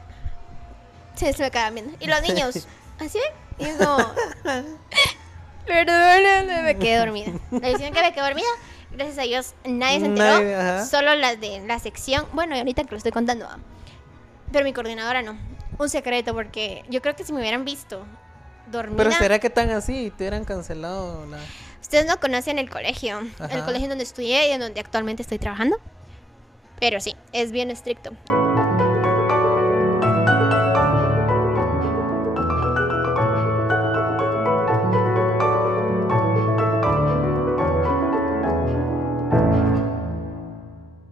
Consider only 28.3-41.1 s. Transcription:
28.30 28.53 A2 medium
28.30 28.33 E3 soft
28.30 28.53 E3 soft
28.30 28.41 A3 soft
28.30 28.61 C#4 medium
28.30 28.58 A4 soft
28.30 28.56 B4 medium
28.30 28.60 C#5 medium
28.30 28.60 E5 medium
28.30 28.58 F#5 medium
28.30 28.57 A5 medium
28.30 28.56 B5 medium
28.30 28.61 C#6 medium
28.30 28.61 E6 medium
28.30 28.61 F#6 medium
28.45 28.58 A3 soft
28.54 29.98 A2 medium
28.54 28.82 A5 medium
28.58 28.81 A4 medium
28.58 28.81 F#5 medium
28.71 28.90 F#3 soft
28.79 29.01 F#4 medium
28.79 29.04 B4 medium
28.79 29.05 B5 medium
28.95 29.14 A4 soft
29.04 29.26 F#4 medium
29.04 29.29 C#5 medium
29.04 29.30 C#6 medium
29.18 29.38 A4 medium
29.29 29.51 F#4 medium
29.29 29.99 D5 medium
29.29 29.99 A5 medium
29.29 30.03 D6 medium
29.44 29.63 A4 medium
29.57 29.76 F#4 medium
29.70 29.88 A3 soft
29.80 29.99 F#3 soft
29.93 30.04 A3 soft
30.02 30.76 A2 medium
30.02 30.26 E5 medium
30.02 30.26 C#6 medium
30.02 30.27 E6 medium
30.16 30.35 E3 soft
30.27 30.48 C#4 medium
30.27 30.51 F#5 medium
30.27 30.52 F#6 loud
30.41 30.60 A4 medium
30.51 30.73 C#4 medium
30.51 30.76 E5 medium
30.51 30.77 E6 loud
30.66 30.78 C#5 medium
30.75 31.55 D2 medium
30.75 31.26 D5 medium
30.75 31.26 A5 medium
30.75 31.29 D6 medium
30.91 31.12 A2 soft
31.03 31.25 A3 medium
31.17 31.38 A4 soft
31.28 31.52 F#4 soft
31.28 31.55 B4 soft
31.28 31.56 B5 medium
31.44 31.57 A4 soft
31.55 32.35 E2 medium
31.55 32.33 C#5 soft
31.55 32.33 A5 soft
31.55 32.36 C#6 medium
31.72 31.92 C#3 soft
31.84 32.05 A3 soft
31.97 32.18 A4 soft
32.12 32.32 E4 soft
32.25 32.38 A4 soft
32.36 33.15 E2 soft
32.36 32.50 E6 medium
32.50 32.72 B2 soft
32.50 32.63 D6 medium
32.62 32.85 B3 soft
32.62 32.76 E6 medium
32.76 32.99 G#4 soft
32.76 32.90 F#6 medium
32.90 33.13 E4 soft
32.90 33.03 E6 medium
33.05 33.18 B4 soft
33.05 33.17 D6 medium
33.16 34.66 A2 medium
33.16 33.65 C#5 medium
33.16 33.65 A5 medium
33.16 33.68 C#6 medium
33.33 33.52 E3 soft
33.46 33.65 A4 soft
33.59 33.77 E4 soft
33.70 33.90 A4 soft
33.70 33.94 F#5 medium
33.70 33.94 F#6 medium
33.84 34.03 E4 soft
33.94 34.16 A4 soft
33.94 34.19 E5 soft
33.94 34.17 C#6 soft
33.94 34.19 E6 medium
34.10 34.28 E4 soft
34.19 34.40 A4 soft
34.19 34.43 C#5 medium
34.19 34.44 C#6 medium
34.35 34.53 A3 soft
34.46 34.66 E3 soft
34.46 34.69 B4 medium
34.46 34.70 B5 medium
34.61 34.71 A3 soft
34.68 36.10 A2 soft
34.68 34.92 A4 medium
34.68 34.92 F#5 soft
34.68 34.93 A5 medium
34.83 35.02 F#3 soft
34.93 35.13 A4 soft
34.93 35.16 B4 medium
34.93 35.17 B5 medium
35.06 35.24 F#4 soft
35.16 35.36 A4 soft
35.16 35.39 C#5 medium
35.16 35.40 C#6 medium
35.30 35.48 F#4 soft
35.40 35.61 A4 soft
35.40 36.09 D5 medium
35.40 36.09 A5 medium
35.40 36.13 D6 medium
35.55 35.73 F#4 soft
35.65 35.84 A4 medium
35.77 35.96 A3 soft
35.89 36.08 F#3 soft
36.01 36.13 A3 soft
36.10 36.84 A2 medium
36.10 36.58 C#5 medium
36.10 36.58 A5 medium
36.10 36.61 C#6 medium
36.24 36.44 E3 soft
36.36 36.57 A4 soft
36.48 36.69 E4 soft
36.58 36.81 A4 soft
36.58 36.84 E5 medium
36.58 36.85 E6 medium
36.73 36.86 E4 soft
36.83 37.59 D2 medium
36.83 37.56 D5 medium
36.83 37.56 B5 medium
36.83 37.60 D6 medium
36.98 37.18 D3 soft
37.10 37.31 B3 soft
37.23 37.44 F#4 soft
37.35 37.56 B3 soft
37.47 37.61 B4 soft
37.58 38.41 E2 medium
37.58 37.85 C#5 medium
37.58 37.85 A5 medium
37.58 37.86 C#6 medium
37.74 37.96 E3 soft
37.85 38.10 C#4 soft
37.85 38.13 B4 medium
37.85 38.14 B5 medium
38.02 38.24 E4 soft
38.13 38.38 C#4 soft
38.13 38.41 A4 soft
38.13 38.42 A5 medium
38.30 38.44 A3 soft
38.43 39.30 E2 soft
38.43 39.29 G#4 soft
38.43 39.29 E5 soft
38.43 39.33 G#5 medium
38.60 38.84 B2 soft
38.74 38.98 D4 soft
38.89 39.14 E4 soft
39.05 39.28 D4 soft
39.21 39.34 B3 soft
39.31 39.63 A1 medium
39.31 39.63 E2 medium
39.31 39.63 E3 medium
39.31 39.63 A3 medium
39.31 39.63 C#4 medium
39.31 39.63 E4 medium
39.31 39.62 A5 soft

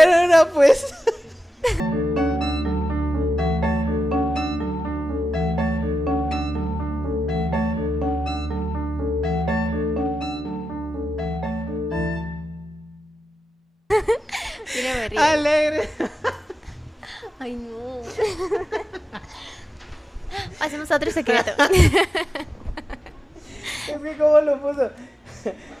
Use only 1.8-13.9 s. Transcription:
1.80 11.78 D2 medium
1.80 1.99 A3 medium
1.80 1.99 C#5 medium
1.92 2.24 D4 medium
1.92 2.24 A4 medium
2.16 2.48 C#4 medium
2.16 2.48 C#5 medium
2.16 2.48 F#5 medium
2.16 2.34 F#5 medium
2.41 2.72 D4 medium
2.41 2.59 E6 medium
2.65 2.97 F#3 medium
2.65 2.97 A4 medium
2.65 2.97 A5 medium
2.90 3.21 D4 medium
3.14 3.45 C#4 medium
3.14 3.46 A4 medium
3.38 3.70 E3 medium
3.38 3.70 F#4 medium
3.38 3.56 E5 medium
3.38 3.70 F#5 medium
3.63 3.94 A3 medium
3.63 3.94 C#5 medium
3.63 3.81 A5 medium
3.87 4.19 D4 medium
3.87 4.19 A4 medium
4.11 4.43 C#4 medium
4.11 4.43 C#5 medium
4.11 4.43 F#5 medium
4.36 4.67 D4 medium
4.36 4.54 E6 medium
4.60 4.92 F#3 medium
4.60 4.92 A4 medium
4.60 4.92 A5 medium
4.85 5.16 D4 medium
5.09 5.41 C#4 medium
5.09 5.41 A4 medium
5.33 5.65 E3 medium
5.33 5.52 E5 medium
5.33 5.65 F#5 medium
5.58 5.89 A3 medium
5.58 5.89 C#5 medium
5.58 5.76 A5 medium
5.82 6.14 D4 medium
5.82 6.14 A4 medium
6.06 6.38 C#4 medium
6.06 6.38 C#5 medium
6.06 6.38 F#5 medium
6.31 6.63 D4 medium
6.31 6.49 E6 medium
6.55 6.87 F#3 medium
6.55 6.87 A4 medium
6.55 6.87 A5 medium
6.80 7.11 D4 medium
7.04 7.36 C#4 medium
7.04 7.36 A4 medium
7.28 7.60 E3 medium
7.28 7.47 E5 medium
7.28 7.60 F#5 medium
7.53 7.84 A3 medium
7.53 7.84 C#5 medium
7.53 7.71 A5 medium
7.77 8.09 D4 medium
7.77 8.09 A4 medium
8.01 8.33 C#4 medium
8.01 8.33 C#5 medium
8.01 8.33 F#5 medium
8.26 8.58 D4 medium
8.26 8.44 E6 medium
8.50 8.82 F#3 medium
8.50 8.82 A4 medium
8.50 8.82 A5 medium
8.74 9.06 D4 medium
8.99 9.31 C#4 medium
8.99 9.31 A4 medium
9.23 9.55 E3 medium
9.23 9.42 E5 medium
9.23 9.55 F#5 medium
9.48 9.79 A3 medium
9.48 9.79 C#5 medium
9.48 9.66 A5 medium
9.72 10.04 D4 medium
9.72 10.04 A4 medium
9.96 10.28 C#4 medium
9.96 10.28 C#5 medium
9.96 10.28 F#5 medium
10.21 10.53 D4 medium
10.21 10.39 E6 medium
10.45 10.77 F#3 medium
10.45 10.77 A4 medium
10.45 10.77 A5 soft
10.69 11.01 D4 medium
10.94 11.26 C#4 medium
10.94 11.26 A4 medium
11.18 11.50 E3 medium
11.18 11.37 E5 medium
11.18 11.50 F#5 soft
11.43 11.75 A3 medium
11.43 11.75 C#5 medium
11.43 11.61 A5 medium
11.67 11.99 D4 medium
11.67 11.99 A4 medium
11.91 12.14 D2 medium
11.91 12.14 E3 medium
11.91 12.14 E4 medium
11.91 12.14 D5 medium
11.91 12.14 A5 medium

